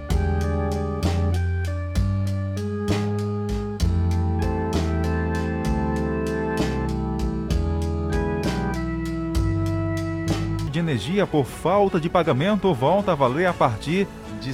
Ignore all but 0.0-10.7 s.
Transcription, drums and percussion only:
0.10 kick, ride
0.41 ride
0.71 ride
1.02 snare, ride
1.34 ride
1.64 ride
1.95 kick, ride
2.27 ride
2.57 ride
2.88 snare, ride
3.18 ride
3.49 kick, snare, ride
3.80 kick, ride
4.11 ride
4.42 kick, ride
4.73 snare, ride
5.04 ride
5.35 snare, ride
5.64 kick, ride
5.96 ride
6.26 ride
6.57 snare, ride
6.88 ride
7.19 kick, ride
7.50 kick, ride
7.82 ride
8.12 kick, ride
8.43 snare, ride
8.73 ride
9.05 ride
9.35 kick, ride
9.66 ride
9.97 ride
10.28 snare, ride
10.59 ride

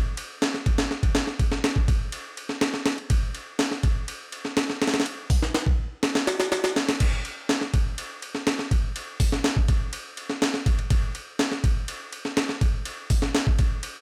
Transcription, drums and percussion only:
0.17 ride
0.42 snare, ride
0.54 snare
0.66 kick, ride
0.78 snare, ride
0.91 snare
1.03 kick, ride
1.15 snare, ride
1.27 snare
1.39 kick, ride
1.52 snare
1.64 snare, ride
1.76 kick
1.88 kick, ride
2.12 ride
2.37 ride
2.49 snare
2.61 snare, ride
2.74 snare
2.86 snare, ride
2.98 ride
3.10 kick, ride
3.35 ride
3.59 snare, ride
3.71 snare
3.83 kick, ride
4.08 ride
4.32 ride
4.45 snare
4.57 snare, ride
4.70 snare
4.82 snare, ride
4.87 snare, ride
4.94 snare, ride
5.00 snare, ride
5.06 ride
5.30 kick, open hi-hat
5.42 snare
5.54 snare, ride
5.66 kick
6.03 snare, ride
6.15 snare, ride
6.27 snare, ride
6.40 snare, ride
6.52 snare, ride
6.64 snare, ride
6.76 snare, ride
6.89 snare, ride
7.00 kick, crash, ride
7.25 ride
7.49 snare, ride
7.61 snare
7.74 kick, ride
7.98 ride
8.22 ride
8.35 snare
8.47 snare, ride
8.59 snare
8.71 kick, ride
8.96 ride
9.20 kick, open hi-hat
9.32 snare
9.44 snare, ride
9.56 kick
9.68 kick, ride
9.93 ride
10.17 ride
10.30 snare
10.42 snare, ride
10.54 snare
10.66 kick, ride
10.79 ride
10.90 kick, ride
11.15 ride
11.39 snare, ride
11.52 snare
11.64 kick, ride
11.88 ride
12.13 ride
12.25 snare
12.37 snare, ride
12.49 snare
12.61 kick, ride
12.85 ride
13.10 kick, open hi-hat
13.22 snare
13.35 snare, ride
13.47 kick
13.59 kick, ride
13.83 ride

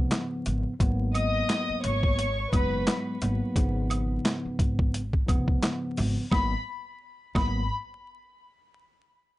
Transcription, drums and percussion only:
0.11 snare, clap, closed hi-hat, shaker
0.46 closed hi-hat, shaker
0.80 kick, closed hi-hat, shaker
1.15 closed hi-hat, high woodblock, shaker
1.49 snare, clap, closed hi-hat, shaker
1.84 closed hi-hat, shaker
2.03 kick
2.19 closed hi-hat, shaker
2.53 kick, closed hi-hat, high woodblock, shaker
2.87 snare, clap, closed hi-hat, shaker
3.21 closed hi-hat, shaker
3.56 kick, closed hi-hat, shaker
3.90 closed hi-hat, high woodblock, shaker
4.25 snare, clap, closed hi-hat, shaker
4.59 kick, closed hi-hat, shaker
4.79 kick
4.94 closed hi-hat, shaker
5.13 kick
5.28 kick, closed hi-hat, high woodblock, shaker
5.48 kick
5.62 snare, clap, closed hi-hat, shaker
5.97 open hi-hat, shaker
6.31 kick, snare, high woodblock
7.35 kick, snare, high woodblock

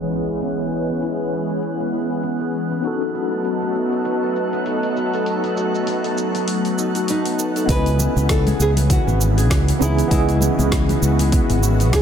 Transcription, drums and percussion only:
0.12 cabasa
0.29 open hi-hat, cabasa
0.42 open hi-hat, cabasa
0.59 open hi-hat, cabasa
0.72 cabasa
0.90 cabasa
1.02 open hi-hat, cabasa
1.20 open hi-hat, cabasa
1.33 cabasa
1.50 open hi-hat, cabasa
1.63 open hi-hat, cabasa
1.80 open hi-hat, cabasa
1.94 cabasa
2.10 open hi-hat, cabasa
2.23 open hi-hat, cabasa
2.41 open hi-hat, cabasa
2.54 cabasa
2.71 open hi-hat, cabasa
2.84 open hi-hat, cabasa
3.01 open hi-hat, cabasa
3.15 cabasa
3.32 cabasa
3.45 open hi-hat, cabasa
3.62 open hi-hat, cabasa
3.75 cabasa
3.92 open hi-hat, cabasa
4.05 open hi-hat, cabasa
4.23 cabasa
4.36 cabasa
4.53 open hi-hat, cabasa
4.66 open hi-hat, cabasa
4.83 open hi-hat, cabasa
4.97 cabasa
5.14 open hi-hat, cabasa
5.26 open hi-hat, cabasa
5.44 open hi-hat, cabasa
5.57 cabasa
5.75 cabasa
5.87 open hi-hat, cabasa
6.04 open hi-hat, cabasa
6.18 cabasa
6.35 open hi-hat, cabasa
6.48 open hi-hat, cabasa
6.65 open hi-hat, cabasa
6.78 cabasa
6.95 open hi-hat, cabasa
7.08 open hi-hat, cabasa
7.26 open hi-hat, cabasa
7.39 cabasa
7.56 open hi-hat, cabasa
7.69 kick, open hi-hat, cabasa
7.86 open hi-hat, cabasa
8.00 low conga, cabasa
8.17 high conga, cabasa
8.29 kick, snare, open hi-hat, cabasa
8.47 open hi-hat, low conga, cabasa
8.60 cabasa
8.77 open hi-hat, low conga, cabasa
8.90 kick, open hi-hat, cabasa
9.08 high conga, cabasa
9.21 cabasa
9.38 open hi-hat, cabasa
9.50 kick, snare, open hi-hat, cabasa
9.68 open hi-hat, cabasa
9.81 high conga, cabasa
9.98 open hi-hat, cabasa
10.11 kick, open hi-hat, cabasa
10.29 open hi-hat, cabasa
10.41 low conga, cabasa
10.59 high conga, cabasa
10.72 kick, snare, open hi-hat, cabasa
10.89 open hi-hat, low conga, cabasa
11.03 cabasa
11.19 open hi-hat, low conga, cabasa
11.32 kick, open hi-hat, cabasa
11.50 open hi-hat, high conga, cabasa
11.63 cabasa
11.80 open hi-hat, cabasa
11.93 kick, snare, open hi-hat, cabasa

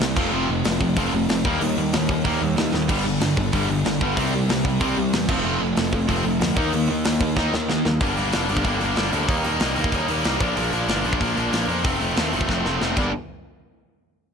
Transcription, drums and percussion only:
0.01 snare, open hi-hat
0.17 kick, crash
0.65 snare, open hi-hat
0.81 kick
0.96 kick, open hi-hat
1.29 snare, open hi-hat
1.45 kick
1.61 open hi-hat
1.93 snare, open hi-hat
2.09 kick
2.25 kick, open hi-hat
2.57 snare, open hi-hat
2.74 snare
2.89 kick, open hi-hat, crash
3.21 snare, open hi-hat
3.37 kick
3.53 kick, open hi-hat
3.85 snare, open hi-hat
4.01 kick
4.17 kick, open hi-hat
4.49 snare, open hi-hat
4.65 kick
4.81 kick, open hi-hat
5.13 snare, open hi-hat
5.29 kick, crash
5.76 snare, open hi-hat
5.93 kick
6.09 kick, open hi-hat
6.41 snare, open hi-hat
6.57 kick
6.73 open hi-hat
7.05 snare, open hi-hat
7.21 kick
7.37 kick, snare
7.54 snare
7.70 snare
7.85 snare
8.01 kick, open hi-hat
8.17 open hi-hat
8.33 snare, open hi-hat
8.49 open hi-hat
8.57 kick
8.65 kick, open hi-hat
8.81 open hi-hat
8.96 snare, open hi-hat
9.13 open hi-hat
9.28 kick, open hi-hat
9.44 open hi-hat
9.60 snare, open hi-hat
9.76 open hi-hat
9.84 kick
9.92 kick, open hi-hat
10.08 open hi-hat
10.24 snare, open hi-hat
10.40 kick, open hi-hat
10.57 open hi-hat
10.73 open hi-hat
10.89 snare, open hi-hat
11.05 open hi-hat
11.13 kick
11.21 kick, open hi-hat
11.37 open hi-hat
11.53 snare, open hi-hat
11.69 open hi-hat
11.84 kick, open hi-hat
12.01 open hi-hat
12.17 snare, open hi-hat
12.33 open hi-hat
12.41 kick
12.49 kick, snare
12.66 snare
12.82 snare
12.97 kick, crash

